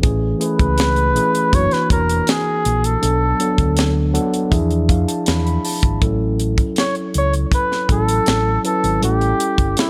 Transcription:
0.02 A1 E3 A3 C#4 G#4, kick, closed hi-hat
0.39 E3 A3 C#4 G#4 B4, closed hi-hat
0.59 C#2, kick, closed hi-hat
0.78 snare, closed hi-hat
0.96 closed hi-hat
1.15 E3 A3 C#4 G#4, closed hi-hat
1.35 closed hi-hat
1.53 F#1 E3 A#3 F#4 C#5, kick, closed hi-hat
1.71 B4, muted fingered electric bass stroke, snare, closed hi-hat
1.90 E1 A#4, kick, closed hi-hat
2.09 closed hi-hat
2.27 G#4, snare, closed hi-hat
2.65 A#1, closed hi-hat
2.84 A4, closed hi-hat
3.02 B1 F#3 B3 D4 A4, closed hi-hat
3.39 F#3 B3 D4 A4, closed hi-hat
3.58 D2, kick, closed hi-hat
3.77 snare, closed hi-hat
4.13 F#3 B3 D4 A4 F#5, closed hi-hat
4.34 closed hi-hat
4.50 E2 F3 D4 E4 G#4 E5, kick, closed hi-hat
4.71 closed hi-hat
4.89 F2 F5, kick, closed hi-hat
5.08 A5, closed hi-hat
5.26 E2 B5, snare, closed hi-hat
5.46 B5, closed hi-hat
5.65 A5, open hi-hat
5.83 G#1, kick, closed hi-hat
6.02 A1 F#3 C#4 E4 A4, kick, closed hi-hat
6.40 closed hi-hat
6.58 kick, closed hi-hat
6.76 C#5, snare, closed hi-hat
6.95 closed hi-hat
7.14 C#2 C#5, closed hi-hat
7.33 closed hi-hat
7.52 B4, kick, closed hi-hat
7.72 snare
7.89 A1 F#3 C#4 E4 A4, kick, closed hi-hat
8.08 closed hi-hat
8.26 A1, snare, closed hi-hat
8.64 F#3 C#4 E4 A4 B4, closed hi-hat
8.84 G#1, closed hi-hat
9.01 A1 G3 C#4 E4 G4 A4, closed hi-hat
9.21 closed hi-hat
9.40 closed hi-hat
9.58 G1, kick, closed hi-hat
9.77 E4, snare, closed hi-hat

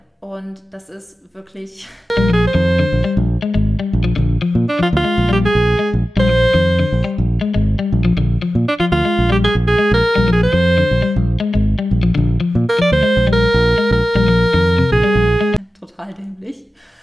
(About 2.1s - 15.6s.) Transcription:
Already playing: A#4
2.17 A#1 G3
2.30 F3 G#4
2.47 C5
2.54 F2 D#3
2.79 D3
2.92 A#1
3.04 G3
3.17 A#1
3.42 G#3
3.54 G#1 G#3
3.79 G3
3.93 A#1
4.04 F3
4.16 A#1 D3
4.42 F3
4.55 A#2
4.69 D4
4.79 F3 F4, muted fingered electric bass stroke
4.93 D2 F4
5.04 G#3
5.18 A#1
5.29 G3 G4
5.45 G#4
5.55 A#1
5.79 G#3
5.93 A#1
6.16 A#1 G3 C5
6.29 F3
6.54 F2 D#3
6.79 D3
6.92 A#1
7.04 G3
7.18 A#1
7.41 G#3
7.54 G#1 G#3
7.79 G3
7.92 A#1
8.05 F3
8.17 A#1 D3
8.42 F3
8.55 A#2
8.68 D4
8.79 F3 F4, muted fingered electric bass stroke
8.92 D2 F4
9.05 G#3
9.19 A#1
9.30 G3 G4
9.44 G#4
9.55 A#1
9.67 G#4
9.78 G#3
9.91 A#1 A#4
10.15 A#1 G3
10.28 F3
10.32 G#4
10.43 C5
10.53 F2 F3
10.78 D3
10.91 A#1
11.02 G3
11.16 A#1
11.40 G#3
11.54 G#1 G#3
11.79 G3
11.91 A#1
12.03 F3
12.15 A#1 D3
12.40 F3
12.55 A#2
12.69 A#4
12.79 F3 D5, muted fingered electric bass stroke
12.92 D2 C5
13.03 G#3
13.17 A#1
13.27 G3
13.33 A#4
13.54 A#1
13.78 G#3
13.91 A#1 A#4
14.15 A#1 G3
14.28 F3
14.53 F2 D#3
14.78 C3
14.92 A#1 G#4
15.03 G3
15.15 A#1
15.41 G#3

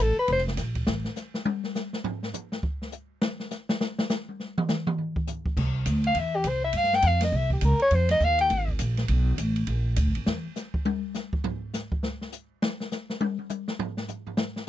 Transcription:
0.00 A1 A4
0.17 B4, muted upright bass stroke
0.28 F1, kick, ride
0.32 C5
0.38 snare
0.48 snare
0.57 A#1, kick, snare, hi-hat pedal, ride
0.75 kick, ride
0.87 A1, snare
1.04 snare
1.16 snare, hi-hat pedal
1.34 snare
1.45 high tom
1.64 snare
1.75 snare, hi-hat pedal
1.93 snare
2.04 floor tom
2.23 snare
2.33 floor tom, hi-hat pedal
2.52 snare
2.63 kick
2.82 snare
2.92 hi-hat pedal
3.22 snare
3.40 snare
3.51 snare, hi-hat pedal
3.69 snare
3.81 snare
3.99 snare
4.09 snare, hi-hat pedal
4.29 high tom
4.40 snare
4.58 mid tom
4.68 snare, hi-hat pedal
4.87 mid tom
4.98 floor tom
5.16 kick
5.27 floor tom, hi-hat pedal
5.46 kick
5.57 C2, kick, crash
5.86 D2, hi-hat pedal, ride
6.04 F5, ride
6.15 E2, kick, ride
6.19 E5
6.36 G4
6.44 C2, kick, hi-hat pedal, ride
6.48 C5
6.64 E5
6.73 G2, kick, ride
6.77 F5
6.83 snare
6.93 G5, snare
7.02 F2, kick, hi-hat pedal, ride
7.07 F5
7.20 D#5, snare, ride
7.32 C2 E5, kick
7.50 G4, kick
7.61 C#2 A#4, hi-hat pedal, ride
7.79 C#5, ride
7.91 F2, kick, ride
7.95 C5
8.09 D#5, snare, ride
8.20 D#2, kick, hi-hat pedal
8.24 F5
8.39 G5, ride
8.50 G#1, kick, ride
8.68 kick
8.79 A#1, kick, hi-hat pedal, ride
8.97 snare, ride
9.08 B1, kick, ride
9.38 A1, kick, hi-hat pedal, ride
9.56 ride
9.67 A#1, kick, ride
9.96 D2, kick, hi-hat pedal, ride
10.07 A#1
10.15 G#1, ride
10.26 E2, snare
10.56 snare, hi-hat pedal
10.74 kick
10.85 high tom
11.14 snare, hi-hat pedal
11.33 kick
11.44 floor tom
11.73 snare, hi-hat pedal
11.92 kick
12.03 snare
12.21 snare
12.32 hi-hat pedal
12.62 snare
12.80 snare
12.91 snare, hi-hat pedal
13.10 snare
13.21 high tom
13.39 high tom
13.49 hi-hat pedal, high tom
13.68 snare
13.79 floor tom
13.97 snare
14.08 floor tom, hi-hat pedal
14.27 floor tom
14.37 snare
14.56 snare

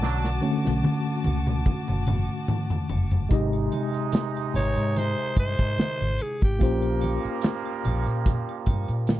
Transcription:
Already playing: D3 F#3 A3 C#4 D4 F#4 A5 D6
0.02 B1 F#3 A3 D4, snare, muted triangle
0.24 snare, muted triangle
0.42 D3 A3 C#4, muted conga, triangle
0.65 B1, snare, muted triangle
0.83 high tom, high conga, muted triangle
1.08 muted triangle
1.24 C#2, high tom, low conga, triangle
1.47 mid tom, muted triangle
1.66 kick, muted conga, low conga, muted triangle
1.88 F#1, mid tom, muted triangle
2.07 mid tom, muted conga, low conga, triangle
2.28 muted triangle
2.47 mid tom, high conga, muted triangle
2.70 floor tom, high conga, muted triangle
2.89 F#1, floor tom, triangle
3.11 floor tom, muted triangle
3.29 G#1 C3 G#3 D#4 G4 D#5, kick, closed hi-hat, muted triangle
3.53 closed hi-hat, muted triangle
3.72 closed hi-hat, muted conga, triangle
3.94 closed hi-hat, muted triangle
4.12 snare, closed hi-hat, high conga, muted triangle
4.35 closed hi-hat, muted triangle
4.54 G#1 C#5, closed hi-hat, low conga, triangle
4.77 G#2, closed hi-hat, muted triangle
4.96 C5, snare, closed hi-hat, muted conga, muted triangle
5.19 muted triangle
5.36 G2 C5, kick, closed hi-hat, triangle
5.59 G#2, kick, closed hi-hat, muted triangle
5.78 muted fingered electric bass stroke, snare, closed hi-hat, high conga, muted triangle
6.01 G#1, high conga, muted triangle
6.19 G#4, closed hi-hat, triangle
6.41 G#1 G4, kick, closed hi-hat, muted triangle
6.59 A#1 F3 G3 A#3 C#4 F4 G4 C5, kick, closed hi-hat, muted triangle
6.82 muted triangle
7.01 closed hi-hat, muted conga, triangle
7.23 muted fingered electric bass stroke, closed hi-hat, muted triangle
7.41 snare, closed hi-hat, high conga, muted triangle
7.65 muted triangle
7.84 A#1, closed hi-hat, low conga, triangle
8.07 A#2, closed hi-hat, muted triangle
8.26 kick, closed hi-hat, muted conga, low conga, muted triangle
8.49 muted triangle
8.66 G2, kick, closed hi-hat, muted conga, low conga, triangle
8.88 A#2, closed hi-hat, muted triangle
9.07 snare, closed hi-hat, high conga, muted triangle

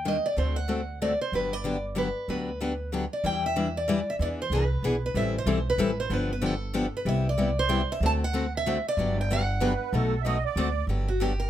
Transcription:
Already playing: D#2
0.05 D#3 G3 A#3 D4 G4 D#5
0.26 D5
0.36 D2 D3 A3 C4 F#4 A4 C5
0.56 F#5
0.68 D3 A3 C4 F#4 A4
1.02 D3 A3 C4 F#4 A4 D5
1.21 C5
1.32 G1 D3 F#3 B3 D4 G4 B4
1.53 D5
1.64 D3 F#3 B3 D4 G4
1.95 D3 F#3 B3 D4 G4 B4
2.28 D2 D3 F#3 B3 D4 G4 B4
2.61 D3 F#3 B3 D4 G4
2.92 D3 F#3 B3 D4 G4
3.13 D5
3.24 E2 E3 G3 D4 E4 B4 G5
3.46 E5
3.56 E3 G3 D4 E4 B4
3.77 D5
3.88 E3 G3 D4 E4 B4
4.10 E5
4.19 E2 E3 B3 D4 G#4 D5
4.42 C5
4.50 C2 E3 B3 D4 G#4
4.55 B4
4.83 B1 E3 B3 D4 G#4
5.06 B4
5.14 A1 E3 G3 C4 E4 A4 E5
5.38 C5
5.46 B1 E3 G3 C4 E4 A4
5.70 B4
5.78 A1 E3 G3 C4 E4 A4
6.00 C5
6.10 G1 D3 F3 B3 D4 G4 B4
6.33 B4
6.42 D3 F3 B3 D4 G4
6.46 A4
6.73 D3 F3 B3 D4 G4
6.97 B4
7.05 C2 C3 G3 B3 E4 G4 E5
7.29 D5
7.38 C3 G3 B3 E4 G4
7.59 C5
7.69 C3 G3 B3 E4 G4
7.92 E5
8.00 D2 D3 A3 C4 F#4 A4
8.06 A5
8.24 F#5
8.33 D3 A3 C4 F#4 A4
8.57 E5
8.66 D3 A3 C4 F#4 A4
8.88 D5
8.97 G1 D3 F#3 B3 D4 G4
9.21 G5
9.30 D3 F#3 B3 D4 G4 F#5
9.60 D3 F#3 B3 D4 G4 B4
9.92 B1 B2 F#3 A3 D#4 F#4 A4
10.22 B2 D#5 E5
10.26 F#3 A3 D#4 F#4
10.45 D5
10.56 D2 D3 A3 C4 F#4 A4
10.87 G1 D3 F#3 B3 D4 G4
11.08 F#4
11.20 D3 F#3 B3 D4 G4
11.40 A#4

